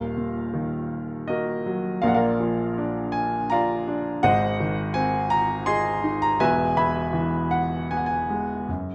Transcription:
Already playing: D#1 D#2 A#4 F5
0.17 A#2
0.54 D#3
1.27 A#3 F#4 A#4 D#5
1.66 F#3
2.02 A#1 A#2 A#4 D5 F5
2.07 F#5
2.14 A#4 D5 F5
2.40 F3
2.78 D4
3.12 G#5
3.50 F4 D5 F5 A#5
3.88 D4
4.23 G#1 G#2 C5 D#5 F#5
4.60 D#3
4.94 C4 G#5
5.30 A#5
5.66 G#4 D#5 G#5 C6
6.04 D#4
6.22 A#5
6.40 E1 E2 B4 E5 G#5
6.76 B2 E5 G#5 B5
7.13 E3
7.51 F#5
7.91 B3 G#5
7.97 F#5
8.06 G#5
8.30 G#3
8.69 F#2

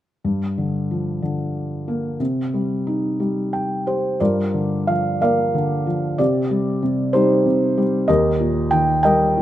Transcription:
0.24 G2
0.58 D3
0.91 F3
1.22 D3
1.88 A#3
2.20 C3
2.54 G3
2.87 D#4
3.20 G3
3.53 G5
3.87 G4 C5
4.20 G2 F4 A#4 D5
4.54 D3
4.87 F3 F5
5.21 A#3 A#4 D5 F5
5.54 D3
5.87 F3
6.18 C3 G4 D5
6.50 G3
6.83 C3
7.13 G3 D#4 G4 C5
7.46 C3
7.78 G3
8.08 D#2 G4 A#4 D#5
8.40 A#2
8.71 D#3 G5
9.03 G3 A#4 D#5 G5
9.37 A#2

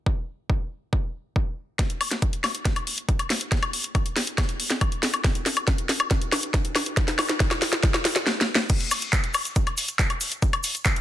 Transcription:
0.06 kick
0.50 kick
0.93 kick
1.36 kick
1.79 kick, snare, closed hi-hat
1.90 closed hi-hat
2.01 open hi-hat, high woodblock
2.11 snare, closed hi-hat
2.22 kick, closed hi-hat
2.33 closed hi-hat
2.44 snare, open hi-hat, high woodblock
2.55 closed hi-hat
2.65 kick, snare, closed hi-hat
2.76 closed hi-hat, high woodblock
2.87 open hi-hat
2.98 closed hi-hat
3.09 kick, closed hi-hat
3.19 closed hi-hat, high woodblock
3.30 snare, open hi-hat
3.41 closed hi-hat
3.52 kick, snare, closed hi-hat
3.63 closed hi-hat, high woodblock
3.73 open hi-hat
3.84 closed hi-hat
3.95 kick, closed hi-hat, high woodblock
4.06 closed hi-hat
4.16 snare, open hi-hat
4.27 closed hi-hat
4.38 kick, snare, closed hi-hat, high woodblock
4.49 closed hi-hat
4.60 open hi-hat
4.70 snare, closed hi-hat
4.81 kick, closed hi-hat, high woodblock
4.92 closed hi-hat
5.03 snare, open hi-hat
5.14 closed hi-hat, high woodblock
5.24 kick, snare, closed hi-hat
5.35 closed hi-hat
5.46 snare, open hi-hat
5.57 closed hi-hat, high woodblock
5.68 kick, snare, closed hi-hat
5.78 closed hi-hat
5.89 snare, open hi-hat
6.00 closed hi-hat, high woodblock
6.11 kick, snare, closed hi-hat
6.22 closed hi-hat
6.32 snare, open hi-hat, high woodblock
6.43 closed hi-hat
6.54 kick, snare, closed hi-hat
6.65 closed hi-hat
6.75 snare, open hi-hat, high woodblock
6.86 closed hi-hat
6.97 kick, snare, closed hi-hat
7.08 snare, closed hi-hat
7.19 snare, open hi-hat, high woodblock
7.29 snare, closed hi-hat
7.40 kick, snare, closed hi-hat
7.51 snare, closed hi-hat, high woodblock
7.62 snare, open hi-hat
7.73 snare, closed hi-hat
7.83 kick, snare, closed hi-hat
7.94 snare, closed hi-hat, high woodblock
8.05 snare, open hi-hat
8.16 snare, closed hi-hat
8.27 snare
8.41 snare
8.55 snare
8.69 kick, closed hi-hat, crash, cabasa
8.81 closed hi-hat
8.91 open hi-hat, cabasa, high woodblock
9.02 closed hi-hat, cabasa
9.13 kick, clap, closed hi-hat, cabasa
9.24 closed hi-hat
9.34 open hi-hat, cabasa, high woodblock
9.45 closed hi-hat, cabasa
9.56 kick, closed hi-hat, cabasa
9.67 closed hi-hat, high woodblock
9.78 open hi-hat, cabasa
9.88 closed hi-hat, cabasa
9.99 kick, clap, closed hi-hat, cabasa
10.10 closed hi-hat, high woodblock
10.21 open hi-hat, cabasa
10.32 closed hi-hat, cabasa
10.42 kick, closed hi-hat, cabasa
10.53 closed hi-hat, high woodblock
10.64 open hi-hat, cabasa
10.75 closed hi-hat, cabasa
10.85 kick, clap, closed hi-hat, cabasa, high woodblock
10.96 closed hi-hat

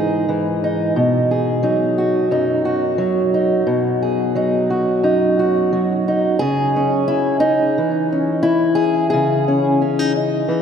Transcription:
Already playing: G#2 E3 D#4 G#4
0.29 E3
0.64 D#4
0.96 B2
1.31 G#4
1.63 F#3 D#4
1.98 F#4
2.31 F#2 D#4
2.65 F#4
2.98 F#3
3.34 D#4
3.67 B2
4.03 G#4
4.35 F#3 D#4
4.70 F#4
5.03 F#2 D#4
5.39 F#4
5.73 F#3
6.08 D#4
6.39 C#3 G#4
6.76 C#4
7.08 E4
7.40 D#4
7.78 E3
8.12 C#4
8.43 E4
8.75 G#4
9.10 C#3 G#4
9.48 C#4
9.82 C#4
9.99 D#4
10.16 D#4
10.48 E3

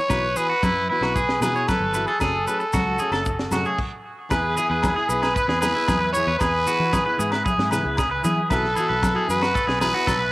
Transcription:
Already playing: C#5
0.09 B1 E3 B3 E4 F#4 B4, kick, snare, muted conga, low agogo, maracas
0.36 E3 B3 E4 F#4 G#4 B4, maracas
0.49 F#4
0.63 F#2 E4, kick, snare, high conga, low agogo, maracas
0.90 E3 B3 E4 F#4 B4, muted conga
1.01 B1 E4 F#4, snare, low agogo
1.05 B3
1.16 G#4, kick, muted conga, maracas
1.29 snare
1.41 B2 E3 B3 E4 F#4 G#4 B4, snare, muted conga, high conga, low agogo, maracas
1.53 B3 E4 F#4 C#5, maracas
1.68 A4 B4, kick, snare, high conga, low agogo, maracas
1.80 G1
1.93 E3 B3 E4 F#4 B4, snare, maracas
2.06 G#4 A4, maracas
2.19 F#1 F#3 A3 C#4 G#4 A4, kick, snare, low agogo, maracas
2.46 F#3 A3 C#4 G#4 B4, maracas
2.60 muted clean electric guitar stroke, maracas
2.73 C#2 F#4, kick, snare, high conga, low conga, low agogo, maracas
2.99 F#3 A3 C#4 G#4, maracas
3.11 F#1 C#4 A4, snare, low agogo, maracas
3.17 A3
3.25 muted clean electric guitar stroke, kick, muted conga, maracas
3.39 snare
3.51 F#2 F#3 A3 C#4 F#4 G#4, snare, muted conga, high conga, low conga, low agogo, maracas
3.64 C#4 G#4, maracas
3.68 A3
3.79 kick, crash
4.29 E2 E3 B3 E4 G#4 B4 E5 G#5 B5, kick, snare, muted conga, low agogo, maracas
4.56 E3 B3 E4 G#4, muted conga, maracas
4.70 E2 B4
4.83 kick, snare, high conga, low agogo, maracas
4.96 B3 E4 G#4
5.09 B1 B3 E4 B4, maracas
5.13 G#4
5.22 G#4, snare, low agogo, maracas
5.35 B4, kick, muted conga, maracas
5.48 E2 G#4, snare
5.61 E3 B3 E4 G#4 B4, snare, high conga, low agogo, maracas
5.65 muted nylon-string guitar stroke
5.75 B3 E4 G#4
5.88 E2 G#4, kick, snare, high conga, low agogo, maracas
6.01 B4
6.13 E3 B3 E4 C#5, muted conga, maracas
6.17 G#4
6.27 E2 B4
6.39 E2 G#4 B4, kick, snare, muted conga, low agogo, maracas
6.66 E3 B3 E4 F#4 G#4, muted conga, maracas
6.80 E3
6.93 G#4, kick, snare, high conga, low agogo, maracas
7.05 B3 E4 G#4 B4
7.17 G#2 E3 B3 E4 G#4, maracas
7.32 B4, snare, low agogo, maracas
7.45 G#4, kick, muted conga, high conga, maracas
7.58 G#2, snare
7.70 E3 B3 E4 G#4 B4, snare, low conga, low agogo, maracas
7.84 C#2 B3 E4 G#4
7.97 G#4, kick, snare, low conga, low agogo, maracas
8.11 B4
8.23 E3 B3 E4 G#4, snare, muted conga, high conga, maracas
8.49 B1 E3 B3 E4 F#4 A4 B4 E5 F#5, kick, snare, low agogo, maracas
8.64 snare
8.76 E3 B3 E4 F#4 G#4, muted conga, maracas
8.89 B1 B4
9.02 kick, snare, high conga, low agogo, maracas
9.14 B3 E4 F#4 G#4
9.27 F#2 E3 B3 E4 F#4 B4, maracas
9.41 F#4, snare, low agogo, maracas
9.55 A4, kick, muted conga, maracas
9.67 B1 G#4, snare
9.80 E3 B3 E4 F#4 G#4 B4, snare, high conga, low agogo, maracas
9.94 B3 E4 F#4
10.07 B1 A4, kick, snare, high conga, low agogo, maracas
10.20 B4

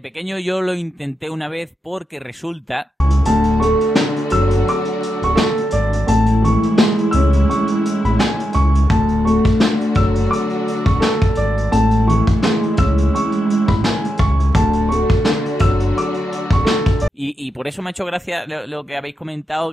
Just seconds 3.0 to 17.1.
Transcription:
Already playing: C#2 A2 E3 G#3 C#4 E4 G#5 C#6
3.10 closed hi-hat
3.24 D1 D2 D3 D4 F#4 A5, closed hi-hat
3.44 closed hi-hat
3.60 A3 C#6, closed hi-hat
3.81 closed hi-hat
3.95 D3, snare
4.16 closed hi-hat
4.30 F#1 F#3 E6, closed hi-hat
4.51 closed hi-hat
4.68 D6, closed hi-hat
4.85 closed hi-hat
5.03 closed hi-hat
5.22 D1 C#6, closed hi-hat
5.36 A4, snare
5.57 closed hi-hat
5.70 G#1 D5, closed hi-hat
5.93 closed hi-hat
6.06 A1 A2 G#3 E4 A5, closed hi-hat
6.26 closed hi-hat
6.42 E3 C#6, closed hi-hat
6.63 closed hi-hat
6.78 G#3, snare
6.98 closed hi-hat
7.11 C#2 C#4 E6, closed hi-hat
7.33 closed hi-hat
7.50 C#6, closed hi-hat
7.67 closed hi-hat
7.85 closed hi-hat
8.04 A1 B5, closed hi-hat
8.19 G#5, snare
8.40 closed hi-hat
8.53 C#2 C#6, closed hi-hat
8.75 closed hi-hat
8.89 D1 D2 D3 D4 F#4 A5, kick, closed hi-hat
9.08 closed hi-hat
9.25 A3 C#6, closed hi-hat
9.45 kick, closed hi-hat
9.60 D3, snare
9.81 closed hi-hat
9.94 F#1 F#3 E6, kick, closed hi-hat
10.15 closed hi-hat
10.31 D6, closed hi-hat
10.50 closed hi-hat
10.68 closed hi-hat
10.86 D1 C#6, kick, closed hi-hat
11.00 A4, snare
11.22 kick, closed hi-hat
11.35 G#1 D5, closed hi-hat
11.57 closed hi-hat
11.71 A1 A2 G#3 E4 A5, closed hi-hat
11.91 closed hi-hat
12.07 E3 C#6, closed hi-hat
12.27 kick, closed hi-hat
12.42 G#3, snare
12.63 closed hi-hat
12.77 C#2 C#4 E6, kick, closed hi-hat
12.98 closed hi-hat
13.15 C#6, closed hi-hat
13.32 closed hi-hat
13.50 closed hi-hat
13.68 A1 B5, kick, closed hi-hat
13.84 G#5, snare
14.04 closed hi-hat
14.17 C#2 C#6, kick, closed hi-hat
14.40 closed hi-hat
14.54 D1 D2 D3 D4 F#4 A5, kick, closed hi-hat
14.73 closed hi-hat
14.89 A3 C#6, closed hi-hat
15.10 kick, closed hi-hat
15.25 D3, snare
15.45 closed hi-hat
15.59 F#1 F#3 E6, kick, closed hi-hat
15.80 closed hi-hat
15.97 D6, closed hi-hat
16.14 closed hi-hat
16.32 closed hi-hat
16.51 D1 C#6, kick, closed hi-hat
16.65 A4, snare
16.86 kick, closed hi-hat
17.00 G#1 D5, closed hi-hat

